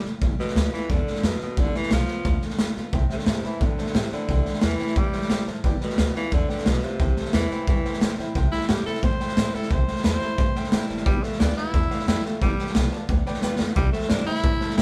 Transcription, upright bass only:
0.04 F1
0.22 G1
0.38 muted upright bass stroke
0.55 D2
0.90 E2
1.07 muted upright bass stroke
1.23 F2
1.41 muted upright bass stroke
1.57 G1
1.91 B1
2.25 D2
2.59 E2
2.76 F2
2.93 C2
3.10 muted upright bass stroke
3.27 G2
3.44 muted upright bass stroke
3.61 A2
3.78 muted upright bass stroke
3.95 A2
4.12 muted upright bass stroke
4.29 C2
4.63 E2
4.80 muted upright bass stroke
4.96 G2
5.14 muted upright bass stroke
5.31 A2
5.47 A2
5.64 G1
5.81 muted upright bass stroke
5.98 D2
6.32 E2
6.49 muted upright bass stroke
6.66 B1
7.00 C2
7.34 E2
7.51 muted upright bass stroke
7.67 G2
7.85 muted upright bass stroke
8.02 A2
8.19 A2
8.35 C2
8.70 G2
8.86 muted upright bass stroke
9.03 A2
9.20 muted upright bass stroke
9.37 A2
9.54 muted upright bass stroke
9.71 C2
9.88 muted upright bass stroke
10.05 E2
10.39 G2
10.56 muted upright bass stroke
10.72 A2
10.90 F#1
11.06 G1
11.40 D2
11.74 E2
11.91 muted upright bass stroke
12.08 F2
12.25 muted upright bass stroke
12.41 G1
12.59 muted upright bass stroke
12.75 B1
13.09 D2
13.43 E2
13.60 F2
13.76 C2
13.94 muted upright bass stroke
14.11 G2
14.27 muted upright bass stroke
14.43 A2
14.61 muted upright bass stroke
14.78 A2

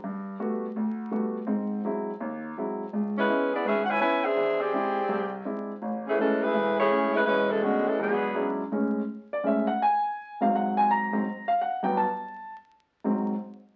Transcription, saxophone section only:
3.18 G#3 C#4 E4 B4
3.53 B3 E4 G#4 D5
3.66 C#4 G#4 B4 E5
3.84 F#5
3.89 E4 B4 C#5 G#5
4.00 E4 B4 C#5 G#5
4.24 D4 G#4 C5 E5
4.61 C4 G4 G#4 D5
6.07 E3 A3 C#4 G#4
6.20 E3 G#3 C#4 A4
6.43 A3 E4 G#4 B4
6.79 A3 E4 G#4 C#5
7.14 G#3 C#4 E4 B4
7.26 G#3 C#4 E4 B4
7.50 E3 G#3 C#4 A4
7.62 D3 G#3 B3 F#4
7.87 E3 G#3 C#4 A4
8.00 F#3 B3 D4 G#4

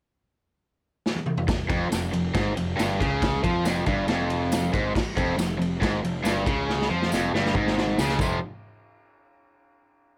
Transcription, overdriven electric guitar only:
1.49 muted overdriven electric guitar stroke
1.69 F2
1.90 F2
2.13 F2
2.35 G#2
2.56 F2
2.76 G2
3.00 C#3
3.44 F3
3.65 F2
3.87 G2
4.08 F2
4.73 G#2
4.96 muted overdriven electric guitar stroke
5.17 F2
5.38 F2
5.59 F2
5.81 G#2
6.03 F2
6.24 G2
6.46 C#3
6.90 F3
7.13 F2
7.34 G2
7.56 G#2
7.98 C#3
8.20 F2 C3 F3

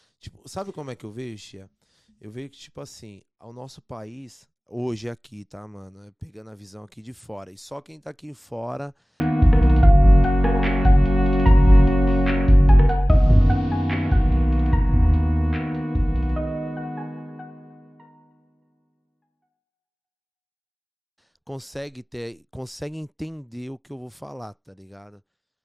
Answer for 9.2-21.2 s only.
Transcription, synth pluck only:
9.83 F5
10.24 F#5
10.44 G#5
10.85 F#5
11.46 A#5
12.69 G#5
12.89 F#5
13.10 D#5
13.50 F#5
13.71 G#5
14.12 F#5
14.73 A#5
16.36 D#5
16.77 F#5
16.97 G#5
17.39 F#5
18.00 A#5
19.22 G#5
19.42 F#5

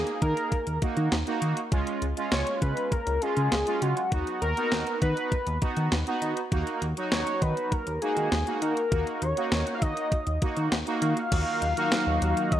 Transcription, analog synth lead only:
Already playing: G#4
0.22 A#4
2.32 C#5
2.62 B4
2.92 A#4
3.22 G#4
3.82 F#4
4.42 A#4
5.02 B4
7.12 C#5
7.42 B4
7.72 A#4
8.02 G#4
8.62 A#4
9.22 C#5
9.75 F5
9.82 D#5
11.02 F5
12.52 D#5

